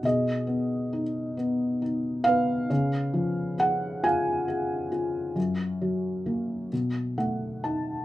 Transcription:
<<
  \new Staff \with { instrumentName = "Felt piano" } { \time 6/8 \key cis \dorian \tempo 4. = 45 << { dis''4 r4. eis''8~ | eis''4 fis''8 gis''4.~ | gis''2 fis''8 a''8 | } \\ { gis'4. r4 b'8~ | b'4 r8 eis''4.~ | eis''2 r4 | } >> }
  \new Staff \with { instrumentName = "Felt piano" } { \time 6/8 \key cis \dorian b,8 b8 dis'8 b8 dis'8 b8 | cis8 eis8 gis'8 eis'8 gis'8 eis'8 | fis,8 fis8 ais8 b,8 a8 dis'8 | }
>>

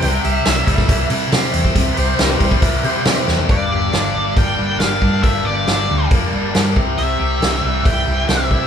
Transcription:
<<
  \new Staff \with { instrumentName = "Lead electric guitar" } { \time 4/4 \key g \dorian \tempo 4 = 138 r1 | r1 | d''2 g''4 f''4 | e''8 d''4. r2 |
e''2 g''4 e''4 | }
  \new Staff \with { instrumentName = "Tonewheel organ" } { \time 4/4 \key g \dorian g''8 e''2 r4. | r8 <b' c''>8 <e g c' bes'>8 <b' c''>8 bes'8 <g' c''>8 <e g c'>8 r8 | <g' bes' d''>1~ | <g' bes' d''>2.~ <g' bes' d''>8 <e' g' c''>8~ |
<e' g' c''>1 | }
  \new Staff \with { instrumentName = "Overdriven electric guitar" } { \time 4/4 \key g \dorian c8 g'8 e'8 g8 e8 e'8 g'8 e'8 | c8 g'8 e'8 g8 e8 e'8 g'8 e'8 | g,8 g'8 d'8 g8 bes8 d'8 g'8 d'8 | g,8 g'8 d'8 g8 bes8 d'8 g'8 c8 |
c8 g'8 e'8 e8 g8 e'8 g'8 e'8 | }
  \new Staff \with { instrumentName = "Overdriven electric guitar" } { \clef bass \time 4/4 \key g \dorian c8 g8 c8 g8 e'8 g8 c'8 c8 | c8 g8 c8 g8 e'8 g8 c'8 c8 | g,8 d8 d8 g8 d'8 g8 bes8 d'8 | g,8 d8 d8 g8 d'8 g8 bes8 c8 |
c8 g8 c8 g8 e'8 g8 c'8 e'8 | }
  \new Staff \with { instrumentName = "Fingered electric bass" } { \clef bass \time 4/4 \key g \dorian c,8 c,8 c,8 c,8 c,8 c8 c8 e,8 | c,8 c,8 c,8 c,8 c,8 c8 c8 e,8 | g,,8 g,,8 g,,8 g,,8 g,,8 g,,8 g,,8 g,8 | g,,8 g,,8 g,,8 d,8 f,8 g,,8 g,8 c,8 |
c,8 c,8 c,8 c,8 c,8 c,8 c,8 c8 | }
  \new DrumStaff \with { instrumentName = "Drums" } \drummode { \time 4/4 hho8 hho8 <hho sn>8 <hho bd>16 <bd sn>16 <hho bd>8 hho8 <hho sn>8 hho16 bd16 | <hho bd>8 hho8 <hho sn>8 <hho bd>16 bd16 <hho bd>8 hho8 <hho sn>8 sn16 tomfh16 | <hho bd>4 <hho sn>4 <hho bd>4 <hho sn>8 bd8 | <hho bd>4 <hho sn>4 <hho bd>4 <hho sn>8 bd8 |
hho4 <hho sn>4 <hho bd>4 <hho sn>8 bd8 | }
>>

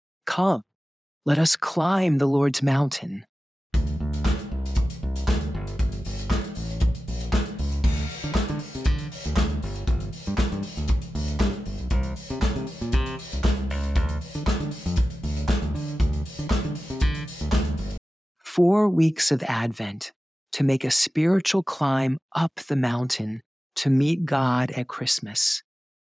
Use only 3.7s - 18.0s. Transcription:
<<
  \new Staff \with { instrumentName = "Fingered electric bass" } { \clef bass \time 4/4 \key bes \lydian \tempo 4 = 118 d,8 d,8. r16 c,8. r16 c,8 d,8 g,,8 | g,,8 g,,8. r16 a,,8. r16 bes,,8 r8 cis,8 | d,8 r16 d16 r16 d16 r16 c16 d8 r16 d,16 d,8 g,,8 | g,,8 r16 g,16 r16 g,16 r16 d,16 r8 d,8 g,16 r16 g,,16 b,,16 |
c,8 r16 c16 r16 c16 r16 bes,16 c8 r16 c,16 c,8 des,8 | d,8 r16 d16 r16 d16 r16 f,16 r8 d,8 r16 d,16 d8 | d,8 r16 d16 r16 d16 r16 c16 d8 r16 d,16 d,8 g,,8 | }
  \new DrumStaff \with { instrumentName = "Drums" } \drummode { \time 4/4 <hh bd>16 hh8 hh16 <hc bd sn>16 hh8 hh16 <hh bd>16 hh8 hh16 <hc bd sn>16 hh8 hh16 | <hh bd>16 hh16 hho16 hh16 <hc bd sn>16 hh16 hho16 hh16 <hh bd>16 hh16 hho16 hh16 <hc bd sn>16 hh16 hho16 hh16 | <cymc bd>16 hh16 hho16 hh16 <hc bd sn>16 hh16 hho16 hh16 <hh bd>16 hh16 hho16 hh16 <hc bd sn>16 hh16 hho16 hh16 | <hh bd>16 hh16 hho16 hh16 <hc bd sn>16 hh16 hho16 hh16 <hh bd>16 hh16 hho16 hh16 <hc bd sn>16 hh16 hho16 hh16 |
<hh bd>16 hh16 hho16 hh16 <hc bd sn>16 hh16 hho16 hh16 <hh bd>16 hh16 hho16 hh16 <hc bd sn>16 hh16 hho16 hh16 | <hh bd>16 hh16 hho16 hh16 <hc bd sn>16 hh16 hho16 hh16 <hh bd>16 hh16 hho16 hh16 <hc bd sn>16 hh16 hho16 hh16 | <hh bd>16 hh16 hho16 hh16 <hc bd sn>16 hh16 hho16 hh16 <hh bd>16 hh16 hho16 hh16 <hc bd sn>16 hh16 hho16 hh16 | }
>>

